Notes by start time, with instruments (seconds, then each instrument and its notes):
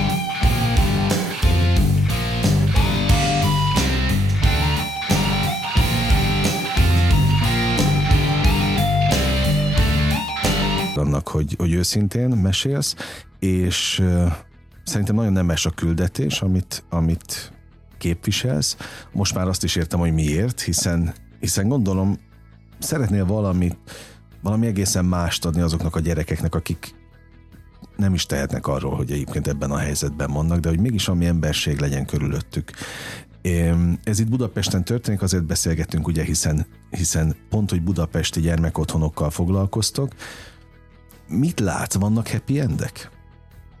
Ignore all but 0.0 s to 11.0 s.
Already playing: lead electric guitar G5
0.09 muted distorted electric guitar stroke, muted overdriven electric guitar stroke, muted picked electric bass stroke, open hi-hat
0.42 picked electric bass A#1, overdriven electric guitar A#2 F3 A#3, kick, open hi-hat
0.75 picked electric bass G1, overdriven electric guitar G2 D3 G3, kick, open hi-hat
1.09 muted distorted electric guitar stroke, muted overdriven electric guitar stroke, muted picked electric bass stroke, snare, open hi-hat
1.42 picked electric bass F2, overdriven electric guitar F3 C4 F4, kick, open hi-hat
1.76 picked electric bass G1, overdriven electric guitar G2 D3, kick, open hi-hat
2.10 picked electric bass A#1, overdriven electric guitar A#2 F3 A#3, open hi-hat
2.43 picked electric bass G1, overdriven electric guitar G2 D3, snare, open hi-hat
2.75 picked electric bass G1, overdriven electric guitar G2 D3 G3, lead electric guitar D5 A#5, kick, open hi-hat
3.09 picked electric bass G1, overdriven electric guitar G2 D3 G3, lead electric guitar F5 D6, kick, crash
3.42 picked electric bass G1, overdriven electric guitar G2 D3, lead electric guitar B5, open hi-hat
3.75 picked electric bass C2, overdriven electric guitar C3 G3 C4, snare, open hi-hat
4.09 picked electric bass G1, overdriven electric guitar G2 D3, open hi-hat
4.29 snare
4.43 picked electric bass D2, overdriven electric guitar D3 A3 D4, lead electric guitar G5, kick, open hi-hat
4.62 lead electric guitar A#5
4.76 lead electric guitar G5, muted overdriven electric guitar stroke, muted distorted electric guitar stroke, muted picked electric bass stroke, open hi-hat
4.97 lead electric guitar G5
5.10 picked electric bass G1, overdriven electric guitar G2 D3 G3, snare, open hi-hat
5.16 lead electric guitar A#5
5.33 lead electric guitar G5
5.43 muted overdriven electric guitar stroke, muted distorted electric guitar stroke, muted picked electric bass stroke, open hi-hat
5.48 lead electric guitar G5
5.64 lead electric guitar A#5
5.76 picked electric bass A#1, overdriven electric guitar A#2 F3 A#3, kick, open hi-hat
5.81 lead electric guitar G5
6.09 picked electric bass G1, overdriven electric guitar G2 D3 G3, kick, open hi-hat
6.16 lead electric guitar G5
6.43 muted distorted electric guitar stroke, muted picked electric bass stroke, muted overdriven electric guitar stroke, snare, open hi-hat
6.76 picked electric bass F2, overdriven electric guitar F3 C4 F4, kick, open hi-hat
6.96 snare
7.09 picked electric bass G1, overdriven electric guitar G2 D3, lead electric guitar A#5, kick, open hi-hat
7.41 picked electric bass A#1, overdriven electric guitar A#2 F3 A#3, lead electric guitar G5, open hi-hat
7.77 picked electric bass G1, overdriven electric guitar G2 D3, snare, open hi-hat
8.09 picked electric bass G1, overdriven electric guitar G2 D3 G3, kick, open hi-hat
8.41 picked electric bass G1, overdriven electric guitar G2 D3 G3, lead electric guitar A#5, kick, open hi-hat
8.60 lead electric guitar G5
8.76 picked electric bass G1, overdriven electric guitar G2 D3, lead electric guitar F5, open hi-hat
9.09 picked electric bass C2, overdriven electric guitar C3 G3 C4, lead electric guitar D5, snare, open hi-hat
9.43 picked electric bass G1, overdriven electric guitar G2 D3, open hi-hat
9.77 picked electric bass D2, overdriven electric guitar D3 A3 D4, kick, open hi-hat
10.10 lead electric guitar A#5, muted distorted electric guitar stroke, muted picked electric bass stroke, muted overdriven electric guitar stroke, open hi-hat
10.28 lead electric guitar G5
10.43 picked electric bass G1, overdriven electric guitar G2 D3 G3, lead electric guitar D5, snare, open hi-hat
10.62 lead electric guitar A#5
10.77 lead electric guitar G5, muted distorted electric guitar stroke, muted picked electric bass stroke, muted overdriven electric guitar stroke, open hi-hat